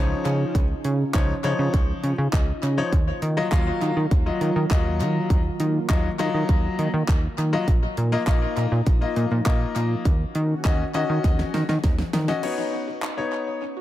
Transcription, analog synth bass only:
Already playing: C#2
0.25 C#3
0.55 C#2
0.85 C#3
1.14 C#2
1.44 C#3
1.59 C#3
1.74 C#2
2.03 C#3
2.18 C#3
2.33 C#2
2.63 C#3
2.93 D#2
3.22 D#3
3.52 D#2
3.82 D#3
3.97 D#3
4.11 D#2
4.41 D#3
4.56 D#3
4.71 D#2
5.00 D#3
5.30 D#2
5.60 D#3
5.90 D#2
6.19 D#3
6.34 D#3
6.49 D#2
6.79 D#3
6.94 D#3
7.08 D#2
7.38 D#3
7.68 A#1
7.98 A#2
8.27 A#1
8.57 A#2
8.72 A#2
8.87 A#1
9.16 A#2
9.31 A#2
9.46 A#1
9.76 A#2
10.05 D#2
10.35 D#3
10.65 D#2
10.95 D#3
11.10 D#3
11.24 D#2
11.54 D#3
11.69 D#3
11.84 D#2
12.13 D#3

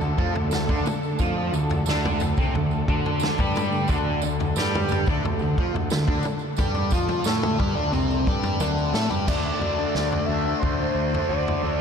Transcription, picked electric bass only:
0.02 D2
0.18 F2
0.35 D2
0.53 D2
0.69 D2
0.87 muted picked electric bass stroke
1.19 F2
1.52 D2
1.87 D2
2.20 D2
2.38 C2
2.55 D2
2.88 D2
3.39 G2
3.89 D2
4.23 D2
4.57 G2
5.07 D2
5.24 D2
5.40 D2
5.58 F2
5.74 D2
5.91 D2
6.08 D2
6.25 muted picked electric bass stroke
6.59 G2
6.92 F2
7.26 A2
7.59 G2
7.75 D2
7.92 C2
8.27 G2
8.59 D2
8.93 A2
9.11 G2
9.28 D2
9.60 D2
9.95 D2
10.28 D2
10.63 D2
10.95 D2
11.29 D2
11.63 D2

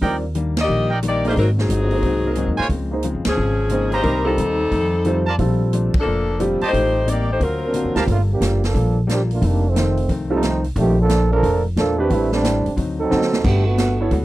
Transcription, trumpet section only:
0.02 D#4 A#4 D5 G5
0.90 D#4 A#4 D5 G5
2.58 F4 C5 C#5 G#5
3.92 G4 C5 D#5 A#5
5.27 F4 A#4 D5 A5
6.61 G4 C5 D#5 A5
7.95 G4 A#4 F5 A5

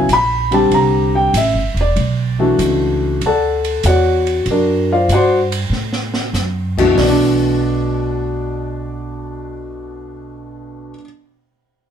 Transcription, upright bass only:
0.09 A#1
0.71 C2
1.34 A1
1.54 G1
1.74 E1
1.96 B1
2.59 C#2
3.21 D2
3.84 E2
4.46 F#2
5.08 G2
5.70 A2
6.33 F#2
6.96 B1

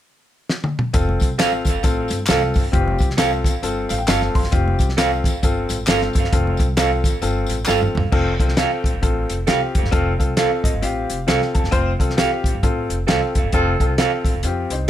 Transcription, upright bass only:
0.94 F1
1.21 C2
1.38 A1
1.65 G1
1.84 A1
2.11 G1
2.29 C2
2.56 G1
2.73 F1
3.45 A1
3.63 G1
3.90 A1
4.08 G1
4.36 G1
4.53 F1
4.80 C2
5.24 A1
5.43 G1
5.70 A1
5.87 G1
6.16 G1
6.33 F1
6.60 C2
7.04 A1
7.22 G1
7.49 A1
7.67 G1
7.95 G1
8.13 F1
8.40 C2
8.84 A1
8.94 G1
9.03 A1
9.30 F1
9.48 C2
9.75 F1
9.83 G1
9.93 F1
10.19 C2
10.64 A1
10.74 G1
10.82 A1
11.10 F1
11.28 C2
11.55 F1
11.64 G1
11.73 F1
12.00 C2
12.44 A1
12.55 G1
12.63 A1
12.89 F1
13.07 C2
13.35 F1
13.43 G1
13.53 F1
13.80 C2
14.25 A1
14.34 F1
14.43 F2
14.70 C2

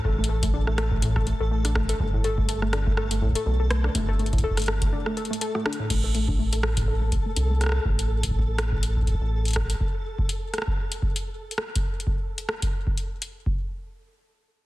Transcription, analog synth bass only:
0.05 A1
1.40 A1
2.00 G1
3.46 B1
3.95 G1
5.90 A1
7.36 C2
7.85 A1
9.21 A1

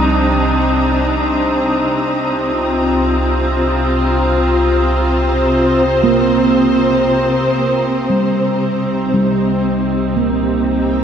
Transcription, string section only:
Already playing: C3 C4 D4 D#4 A#5
1.91 C3
2.42 F4
3.89 C5
8.86 D#4
10.07 G4
10.74 G5

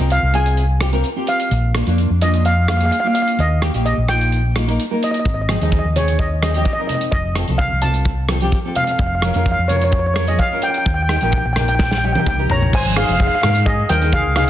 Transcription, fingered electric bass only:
0.00 C2
0.22 C2
1.51 A#1
1.87 F2
2.10 F2
3.39 D#2
3.74 A#1
3.97 A#1
5.26 G#1
5.61 D#2
5.85 D#2
7.12 F1
7.49 C2
7.72 C2
8.99 F1
9.35 F2
9.59 F2
10.86 D#2
11.22 A#1
11.45 A#1
12.27 C2
12.50 A#1
12.74 G#1
13.08 F1
13.43 G#2
13.90 D#2
14.26 C#2

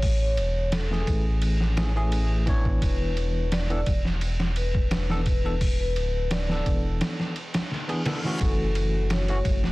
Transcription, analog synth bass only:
Already playing: A1
0.38 E1
1.08 A1
2.82 E1
3.87 E1
5.96 D1
6.66 E1
8.41 F#1
9.45 F#1

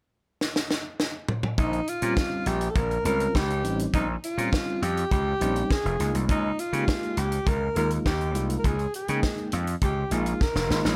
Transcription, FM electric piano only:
2.02 G3 C4 C#4 F4
3.04 G3 C4 C#4 F4
3.64 G3 C4 C#4 D#4
4.37 G3 C4 C#4 F4
5.40 G3 C4 C#4 D#4
5.99 G#3 A#3 D#4 F4
6.73 G#3 A#3 D#4 G4
7.76 G#3 A#3 D#4 F4
8.35 G#3 A#3 D#4 F4
9.08 G#3 A#3 D#4 G5
10.11 G#3 A#3 D#4 G#4
10.70 G#3 A#3 D#4 F4

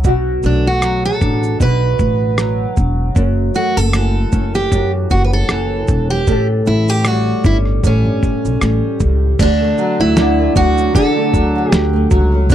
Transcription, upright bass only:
0.05 B1
0.44 B1
1.21 A1
1.61 B1
1.99 A1
2.77 E1
3.16 F#1
3.77 F#1
4.33 F#1
4.72 F#2
5.11 F#1
5.50 F#1
5.89 E1
6.27 A1
6.67 A1
7.44 G1
7.84 A1
8.05 G1
8.45 B1
8.62 A1
9.00 C#2
9.39 D2
10.00 D2
10.56 D2
10.95 D3
11.34 D2
11.72 D2
12.11 C#2
12.50 B1

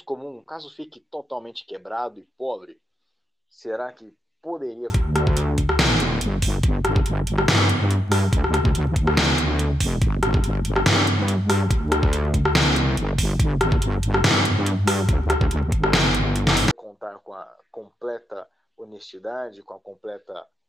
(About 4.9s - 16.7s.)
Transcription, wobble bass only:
4.94 D2
6.21 G1
6.64 G1
7.48 G2
8.33 D2
8.96 D2
9.80 F1
10.02 G1
10.86 G2
11.71 D2
12.59 C#2
12.84 C2
12.97 G1
13.39 G1
14.24 G2
15.09 D2
15.72 G1

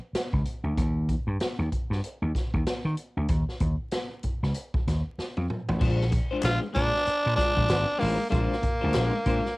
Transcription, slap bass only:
0.13 muted slap bass stroke
0.33 C#2
0.64 D2
0.78 D#2
1.27 G2
1.40 muted slap bass stroke
1.59 D#2
1.90 G2
2.22 D#2
2.54 D#2
2.85 D#3
3.17 D2
3.29 D#2
3.60 D#2
4.24 muted slap bass stroke
4.43 C#2
4.74 muted slap bass stroke
4.87 D#2
5.18 muted slap bass stroke
5.37 F2
5.69 A1
5.81 A#1
6.43 A#1
6.76 A#2
7.07 muted slap bass stroke
7.26 A#2
7.57 A#1
7.70 G#1
8.02 A1
8.32 A#1
8.84 D2
8.96 A#1
9.26 A#2

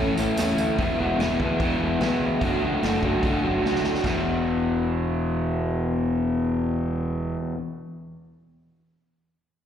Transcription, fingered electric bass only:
Already playing: A1
0.16 A1
0.37 E2
0.57 D2
0.78 E1
0.97 E1
1.19 E1
1.40 D2
1.60 E1
1.81 E1
2.00 B1
2.20 D2
2.41 F#1
2.62 C#2
2.82 F#1
3.02 F#1
3.23 F#1
3.42 F#1
3.63 C#2
3.82 D2
4.04 E1

